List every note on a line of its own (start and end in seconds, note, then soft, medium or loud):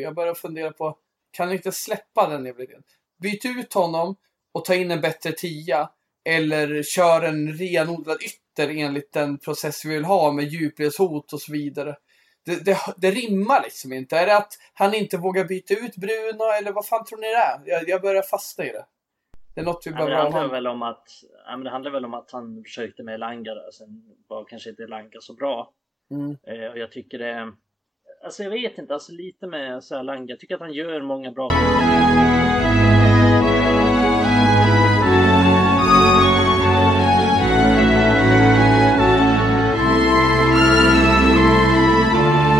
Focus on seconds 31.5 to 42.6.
31.50 31.71 E1 medium
31.50 31.71 E2 medium
31.50 32.56 E3 medium
31.50 31.61 B3 soft
31.50 34.98 B3 medium
31.50 31.83 C#4 medium
31.50 31.61 E4 soft
31.50 31.82 A4 medium
31.50 31.81 B5 medium
31.50 31.82 B5 medium
31.57 31.79 B4 soft
31.57 31.80 G#5 soft
31.63 31.82 G#3 soft
31.63 31.82 G#4 soft
31.78 32.52 E1 medium
31.78 32.52 E2 medium
31.78 32.61 B3 medium
31.78 32.00 B3 soft
31.78 32.00 E4 soft
31.78 31.99 G#4 soft
31.78 32.60 G#4 medium
31.78 31.98 E5 soft
31.78 32.21 G#5 medium
31.78 32.23 G#5 medium
31.99 32.22 G#4 soft
31.99 32.20 B4 soft
31.99 32.20 G#5 soft
32.03 32.22 G#3 soft
32.19 32.42 B3 soft
32.19 32.42 E4 soft
32.19 32.40 G#4 soft
32.19 32.40 E5 soft
32.19 32.61 F#5 medium
32.19 32.62 F#5 medium
32.41 32.63 G#3 soft
32.41 32.63 G#4 soft
32.41 32.61 B4 soft
32.41 32.61 G#5 soft
32.60 33.33 G#1 medium
32.60 33.32 G#2 medium
32.60 34.98 G#3 medium
32.60 34.24 E4 medium
32.60 32.80 G#4 soft
32.60 33.40 G#4 medium
32.60 32.80 E5 medium
32.60 33.05 E5 medium
32.60 33.02 E5 medium
32.64 32.82 B3 medium
32.64 32.82 E4 soft
32.82 33.02 G#3 soft
32.82 33.02 G#4 soft
32.82 33.02 B4 soft
32.82 33.02 G#5 soft
33.01 33.23 B3 soft
33.01 33.23 E4 soft
33.01 33.22 G#4 soft
33.01 33.42 D#5 medium
33.01 33.43 D#5 medium
33.01 33.22 E5 soft
33.22 33.43 G#3 soft
33.22 33.43 G#4 soft
33.22 33.42 B4 soft
33.22 33.42 G#5 soft
33.42 34.13 G#1 medium
33.42 34.14 G#2 medium
33.42 33.62 E4 soft
33.42 33.62 G#4 soft
33.42 34.24 C#5 medium
33.42 33.82 E5 medium
33.42 33.62 E5 soft
33.42 33.83 E5 medium
33.46 33.63 B3 soft
33.63 33.84 G#3 soft
33.63 33.84 G#4 soft
33.63 33.83 B4 soft
33.63 33.83 G#5 soft
33.83 34.04 B3 soft
33.83 34.03 E4 soft
33.83 34.03 G#4 soft
33.83 34.03 E5 soft
33.83 34.24 F#5 medium
33.83 34.27 F#5 medium
34.01 34.23 G#3 soft
34.01 34.23 G#4 soft
34.01 34.22 B4 soft
34.01 34.22 G#5 soft
34.22 34.93 G#1 medium
34.22 34.94 G#2 medium
34.22 34.43 B3 soft
34.22 35.06 D#4 medium
34.22 34.43 E4 soft
34.22 34.41 G#4 soft
34.22 35.01 B4 medium
34.22 34.41 E5 soft
34.22 34.64 G#5 medium
34.22 34.66 G#5 medium
34.43 34.64 G#3 soft
34.43 34.64 G#4 soft
34.43 34.63 B4 soft
34.43 34.63 G#5 soft
34.62 34.84 B3 soft
34.62 34.84 E4 soft
34.62 34.82 G#4 soft
34.62 34.83 E5 soft
34.62 35.07 B5 medium
34.62 35.04 B5 medium
34.84 35.04 G#3 soft
34.84 35.04 G#4 soft
34.84 35.03 B4 soft
34.84 35.03 G#5 soft
35.01 35.72 F#1 medium
35.01 35.72 F#2 medium
35.01 35.21 F#3 medium
35.01 39.58 A3 medium
35.01 39.58 C#4 medium
35.01 35.84 C#4 medium
35.01 35.21 F#4 medium
35.01 35.21 F#4 soft
35.01 35.44 A4 medium
35.01 35.21 C#5 medium
35.01 35.80 A5 medium
35.01 35.55 A5 medium
35.21 35.42 A3 soft
35.21 35.42 C#4 soft
35.21 35.41 A4 soft
35.21 35.41 F#5 soft
35.41 35.62 F#3 soft
35.41 35.61 F#4 soft
35.41 35.62 F#4 soft
35.41 35.61 C#5 soft
35.41 37.12 C#5 medium
35.60 35.82 A3 soft
35.60 35.82 C#4 soft
35.60 35.81 A4 soft
35.60 35.80 F#5 soft
35.77 35.97 F#4 soft
35.77 35.98 C#5 soft
35.77 36.19 D#6 medium
35.81 36.51 F#1 medium
35.81 36.51 F#2 medium
35.81 36.01 F#3 soft
35.81 37.13 F#4 medium
35.81 36.01 F#4 soft
35.81 36.24 D#6 medium
35.98 36.21 A3 soft
35.98 36.19 A4 soft
35.98 36.19 F#5 soft
36.03 36.21 C#4 soft
36.18 36.39 F#4 soft
36.18 36.39 C#5 soft
36.18 36.60 C#6 medium
36.23 36.42 F#3 soft
36.23 36.42 F#4 soft
36.23 36.64 C#6 medium
36.37 36.58 A4 soft
36.37 36.59 F#5 medium
36.42 36.61 A3 soft
36.42 36.61 C#4 soft
36.58 37.29 F#1 medium
36.58 37.30 F#2 medium
36.58 36.77 F#4 soft
36.58 36.79 F#4 soft
36.58 36.77 C#5 soft
36.58 37.00 A5 medium
36.62 36.79 F#3 soft
36.62 37.04 A5 medium
36.77 36.98 A4 soft
36.77 36.98 F#5 soft
36.81 37.00 A3 soft
36.81 37.00 C#4 soft
36.96 37.17 F#4 medium
36.96 37.17 C#5 soft
36.96 37.38 G#5 medium
37.02 37.20 F#3 soft
37.02 37.20 F#4 soft
37.02 37.40 G#5 medium
37.18 37.40 A3 soft
37.18 37.40 C#4 soft
37.18 37.38 A4 soft
37.18 37.38 F#5 soft
37.35 38.08 A1 medium
37.35 38.09 A2 medium
37.35 38.98 D#4 medium
37.35 37.55 F#4 medium
37.35 39.00 B4 medium
37.35 37.55 C#5 medium
37.35 37.78 F#5 medium
37.40 37.58 F#3 medium
37.40 37.58 F#4 medium
37.40 37.80 F#5 medium
37.55 37.77 A4 soft
37.55 37.76 F#5 soft
37.59 37.79 A3 soft
37.59 37.79 C#4 soft
37.76 37.98 F#3 soft
37.76 37.97 F#4 medium
37.76 37.98 F#4 soft
37.76 37.97 C#5 medium
37.76 38.18 E5 medium
37.76 38.20 E5 medium
37.96 38.18 A3 soft
37.96 38.18 C#4 soft
37.96 38.17 A4 medium
37.96 38.17 F#5 soft
38.16 38.88 A1 medium
38.16 38.88 A2 medium
38.16 38.35 F#4 soft
38.16 38.35 C#5 soft
38.16 38.57 F#5 medium
38.16 38.62 F#5 medium
38.21 38.38 F#3 medium
38.21 38.38 F#4 medium
38.35 38.57 A4 soft
38.35 38.56 F#5 soft
38.40 38.59 A3 soft
38.40 38.59 C#4 soft
38.55 38.76 F#4 soft
38.55 38.77 C#5 medium
38.55 38.97 G#5 medium
38.60 38.79 F#3 soft
38.60 38.79 F#4 soft
38.60 39.00 G#5 medium
38.77 38.98 A3 soft
38.77 38.98 C#4 soft
38.77 38.97 A4 soft
38.77 38.97 F#5 soft
38.96 39.66 A1 medium
38.96 39.66 A2 medium
38.96 39.16 F#3 medium
38.96 39.72 C#4 medium
38.96 39.15 F#4 medium
38.96 39.16 F#4 soft
38.96 39.76 A4 medium
38.96 39.16 C#5 soft
38.96 39.35 A5 medium
38.96 39.37 A5 medium
39.17 39.37 A3 soft
39.17 39.37 C#4 medium
39.17 39.37 A4 soft
39.17 39.36 F#5 soft
39.36 39.56 F#3 soft
39.36 39.56 F#4 soft
39.36 39.56 C#5 medium
39.56 39.76 A3 soft
39.56 39.76 C#4 soft
39.56 39.76 A4 soft
39.56 39.76 F#5 soft
39.73 42.09 C2 medium
39.73 42.09 C3 medium
39.73 42.59 A3 medium
39.73 41.28 E4 medium
39.73 42.09 E4 medium
39.73 42.13 E4 medium
39.73 40.50 C6 medium
39.77 42.59 A4 medium
39.77 41.30 A4 medium
39.77 42.10 E5 medium
39.77 40.58 C6 medium
40.54 40.94 F6 medium
40.54 40.97 F6 medium
40.94 41.34 E6 medium
40.94 41.38 E6 medium
41.34 42.14 E4 medium
41.34 42.11 A4 medium
41.34 41.79 C6 medium
41.34 41.75 C6 medium
41.75 42.14 B5 medium
41.75 42.17 B5 medium
42.12 42.59 D2 medium
42.12 42.59 D3 medium
42.12 42.59 F4 medium
42.12 42.59 A4 medium
42.12 42.59 D5 medium
42.12 42.59 A5 medium